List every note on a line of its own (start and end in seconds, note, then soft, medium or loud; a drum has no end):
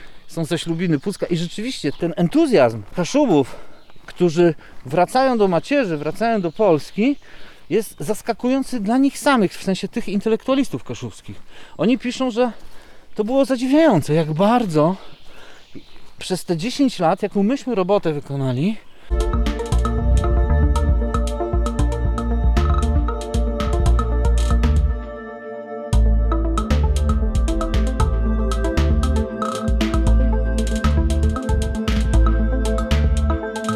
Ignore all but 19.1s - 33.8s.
19.10 19.51 F1 medium
19.10 25.89 A#3 medium
19.10 24.89 A4 medium
19.10 25.89 A4 medium
19.10 25.89 D5 medium
19.20 19.31 F4 medium
19.20 closed hi-hat medium
19.33 19.44 A#3 medium
19.33 kick medium
19.33 high woodblock soft
19.46 19.56 D4 medium
19.46 snare loud
19.59 19.65 A#4 medium
19.59 closed hi-hat soft
19.66 closed hi-hat soft
19.72 20.42 A#1 loud
19.72 kick loud
19.72 closed hi-hat medium
19.79 closed hi-hat soft
19.85 19.95 A#3 medium
19.85 closed hi-hat soft
19.85 high woodblock medium
19.98 20.10 A#3 medium
19.98 kick soft
20.01 kick medium
20.04 kick medium
20.08 kick medium
20.11 kick medium
20.14 kick medium
20.14 closed hi-hat medium
20.17 kick medium
20.21 20.34 F4 loud
20.21 kick loud
20.21 high woodblock soft
20.24 kick loud
20.30 kick medium
20.37 20.47 F4 medium
20.37 kick medium
20.43 kick medium
20.50 20.93 D2 loud
20.50 20.60 A#3 medium
20.63 20.73 D4 medium
20.63 kick loud
20.76 20.82 A#4 medium
20.76 closed hi-hat medium
20.76 high woodblock soft
20.88 kick loud
21.01 21.12 A#3 medium
21.14 21.27 A#3 medium
21.14 kick loud
21.14 closed hi-hat soft
21.14 high woodblock medium
21.27 closed hi-hat medium
21.40 21.50 F4 loud
21.53 21.63 F4 medium
21.53 kick loud
21.66 21.76 A#3 medium
21.66 closed hi-hat soft
21.66 high woodblock medium
21.79 22.48 A#1 loud
21.79 21.89 D4 medium
21.79 kick loud
21.79 closed hi-hat medium
21.92 21.98 A#4 medium
21.92 closed hi-hat soft
22.05 kick loud
22.18 22.28 A#3 medium
22.18 closed hi-hat soft
22.18 high woodblock medium
22.31 22.43 A#3 medium
22.44 kick loud
22.57 23.00 D2 loud
22.57 22.67 F4 loud
22.57 snare loud
22.57 high woodblock soft
22.61 high woodblock soft
22.65 high woodblock medium
22.70 22.80 F4 medium
22.70 kick loud
22.70 high woodblock medium
22.74 high woodblock medium
22.78 high woodblock medium
22.82 22.93 A#3 medium
22.82 closed hi-hat medium
22.95 23.06 D4 medium
22.95 kick medium
23.08 23.14 A#4 medium
23.08 high woodblock medium
23.21 closed hi-hat soft
23.34 23.44 A#3 medium
23.34 kick loud
23.34 closed hi-hat medium
23.47 23.59 A#3 medium
23.60 kick soft
23.60 snare loud
23.60 high woodblock soft
23.63 high woodblock soft
23.65 kick medium
23.65 high woodblock soft
23.68 high woodblock soft
23.70 23.83 F4 loud
23.70 kick medium
23.70 closed hi-hat soft
23.70 high woodblock soft
23.79 kick medium
23.86 24.55 A#1 loud
23.86 23.96 F4 medium
23.86 kick loud
23.86 closed hi-hat medium
23.99 24.09 A#3 medium
23.99 closed hi-hat soft
23.99 high woodblock medium
24.12 24.22 D4 medium
24.25 24.31 A#4 medium
24.25 kick loud
24.25 closed hi-hat soft
24.38 closed hi-hat medium
24.40 closed hi-hat medium
24.43 closed hi-hat soft
24.45 closed hi-hat soft
24.48 closed hi-hat soft
24.50 24.61 A#3 medium
24.50 kick loud
24.50 closed hi-hat soft
24.50 high woodblock medium
24.63 24.89 D2 loud
24.63 24.76 A#3 medium
24.63 snare loud
24.76 kick loud
24.76 closed hi-hat soft
25.93 26.62 A1 loud
25.93 26.03 A3 medium
25.93 33.76 A3 medium
25.93 30.03 G4 medium
25.93 33.76 C5 medium
25.93 kick loud
25.93 closed hi-hat medium
26.06 26.18 A3 medium
26.32 26.42 E4 loud
26.32 high woodblock medium
26.45 26.55 E4 medium
26.58 26.68 A3 medium
26.58 closed hi-hat medium
26.58 high woodblock medium
26.70 27.24 D2 loud
26.70 26.81 C4 medium
26.70 snare loud
26.83 26.89 A4 medium
26.83 kick medium
26.96 closed hi-hat medium
27.09 27.19 A3 medium
27.09 kick medium
27.09 closed hi-hat soft
27.09 high woodblock medium
27.22 27.79 E1 medium
27.22 27.34 A3 medium
27.35 kick loud
27.35 closed hi-hat medium
27.48 27.58 E4 loud
27.48 closed hi-hat medium
27.61 27.71 E4 medium
27.61 closed hi-hat soft
27.61 high woodblock medium
27.74 27.84 A3 medium
27.74 kick loud
27.74 snare loud
27.87 27.97 C4 medium
27.87 closed hi-hat medium
28.00 28.69 A1 loud
28.00 28.06 A4 medium
28.00 kick loud
28.00 closed hi-hat medium
28.00 high woodblock medium
28.02 kick loud
28.05 kick medium
28.07 kick medium
28.10 kick medium
28.26 28.36 A3 medium
28.38 28.51 A3 medium
28.51 closed hi-hat medium
28.51 high woodblock medium
28.64 28.75 E4 loud
28.64 closed hi-hat soft
28.77 29.21 D2 loud
28.77 28.87 E4 medium
28.77 snare loud
28.90 29.00 A3 medium
28.90 kick medium
29.03 29.13 C4 medium
29.03 closed hi-hat medium
29.03 high woodblock medium
29.16 29.22 A4 medium
29.16 closed hi-hat soft
29.42 29.52 A3 medium
29.42 closed hi-hat soft
29.42 high woodblock medium
29.45 closed hi-hat soft
29.45 high woodblock medium
29.48 closed hi-hat soft
29.48 high woodblock medium
29.52 29.67 A3 medium
29.52 closed hi-hat soft
29.52 high woodblock soft
29.55 closed hi-hat medium
29.55 high woodblock soft
29.61 high woodblock soft
29.65 kick loud
29.65 closed hi-hat soft
29.65 high woodblock soft
29.81 29.91 E4 loud
29.81 snare loud
29.94 30.04 E4 medium
29.94 kick loud
29.94 closed hi-hat medium
29.94 high woodblock medium
30.07 30.76 A1 loud
30.07 30.17 A3 medium
30.07 33.76 A4 medium
30.07 kick loud
30.07 closed hi-hat medium
30.20 30.30 C4 medium
30.33 30.39 A4 medium
30.58 30.69 A3 medium
30.58 closed hi-hat medium
30.67 closed hi-hat medium
30.71 30.84 A3 medium
30.71 closed hi-hat soft
30.76 closed hi-hat medium
30.78 closed hi-hat soft
30.84 31.28 D2 loud
30.84 snare loud
30.84 closed hi-hat soft
30.84 high woodblock medium
30.91 closed hi-hat soft
30.97 31.07 E4 loud
30.97 kick medium
31.10 31.20 E4 medium
31.10 closed hi-hat medium
31.23 31.33 A3 medium
31.23 kick medium
31.23 closed hi-hat soft
31.26 kick medium
31.28 kick medium
31.28 closed hi-hat soft
31.36 31.46 C4 medium
31.36 closed hi-hat soft
31.36 high woodblock soft
31.43 closed hi-hat soft
31.49 31.55 A4 medium
31.49 kick loud
31.49 closed hi-hat medium
31.53 kick medium
31.57 kick medium
31.62 kick medium
31.62 closed hi-hat medium
31.66 kick soft
31.70 kick soft
31.75 31.85 A3 medium
31.75 closed hi-hat soft
31.88 32.00 A3 medium
31.88 kick loud
31.88 snare loud
31.88 high woodblock soft
31.92 snare loud
31.96 kick loud
31.96 snare medium
32.01 closed hi-hat medium
32.05 kick medium
32.13 32.83 A1 loud
32.13 32.24 E4 loud
32.13 kick loud
32.13 closed hi-hat medium
32.26 32.37 E4 medium
32.26 high woodblock medium
32.39 32.50 A3 medium
32.52 32.63 C4 medium
32.65 32.71 A4 medium
32.65 closed hi-hat medium
32.78 closed hi-hat soft
32.78 high woodblock medium
32.91 33.35 D2 loud
32.91 33.01 A3 medium
32.91 snare loud
33.04 33.16 A3 medium
33.04 kick medium
33.17 closed hi-hat medium
33.30 33.40 E4 loud
33.30 high woodblock soft
33.43 33.53 A4 medium
33.56 33.66 A4 medium
33.56 closed hi-hat soft
33.64 closed hi-hat soft
33.69 33.76 A2 medium
33.69 closed hi-hat medium
33.69 high woodblock medium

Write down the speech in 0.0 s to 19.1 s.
Są ze Ślubiny Pucka i rzeczywiście ten entuzjazm Kaszubów, którzy wracają do macierzy, wracają do Polski, jest zaskakujący dla nich samych, w sensie tych intelektualistów kaszubskich. Oni piszą, że to było zadziwiające, jak bardzo przez te 10 lat, jaką myśmy robotę wykonali,